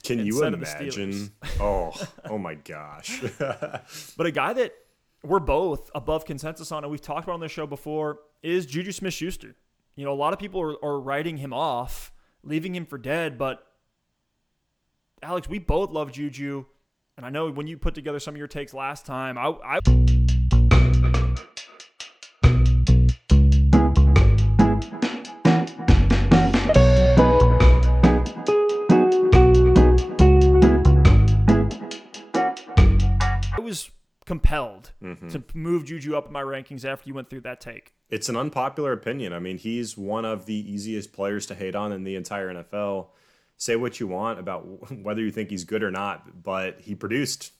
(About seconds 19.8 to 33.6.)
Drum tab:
CC |----------------|----------------|x---------------|----------------|
HH |xxxxxxxxxxxxxxxx|xxxxxxxxxxxxxxox|xxxxxxxxxxxxxxxx|xxxxxxxxxxxxxxxx|
SD |----r-r-----r---|----r---o-o-oooo|----r-r-----r---|----r-------r---|
BD |----o-------o---|----o-------o---|----o-------o---|----o-------o---|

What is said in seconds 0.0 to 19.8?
Can you imagine? oh, oh my gosh! but a guy that we're both above consensus on, and we've talked about on the show before, is Juju Smith-Schuster. You know, a lot of people are, are writing him off, leaving him for dead, but Alex, we both love Juju. And I know when you put together some of your takes last time, I, I